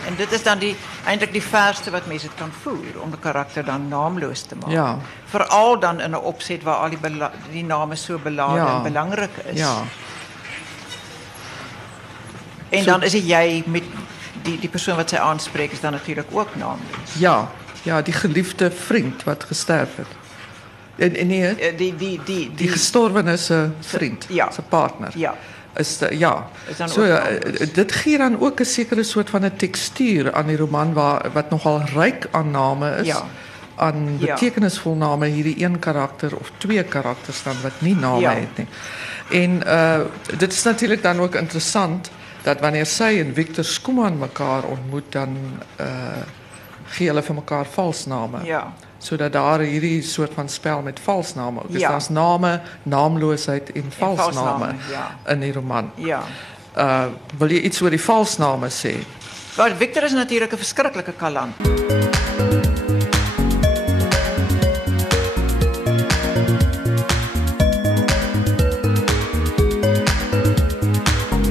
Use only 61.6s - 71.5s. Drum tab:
HH |xx-xxx-xxx-xxx-x|xx-xxx-xxx-xxx-x|xx-xxx-xxx-xxx-x|xx-xxx-xxx-xxx-x|
SH |xxxxxxxxxxxxxxxx|xxxxxxxxxxxxxxxx|xxxxxxxxxxxxxxxx|xxxxxxxxxxxxxxxx|
CP |----x-------x---|----x-------x---|----x-------x---|----x-------x---|
BD |o---o---o---o---|o---o---o---o---|o---o---o---o---|o---o---o---o---|

HH |xx-xxx-xxx-xxx-x|
SH |xxxxxxxxxxxxxxxx|
CP |----x-------x---|
BD |o---o---o---o---|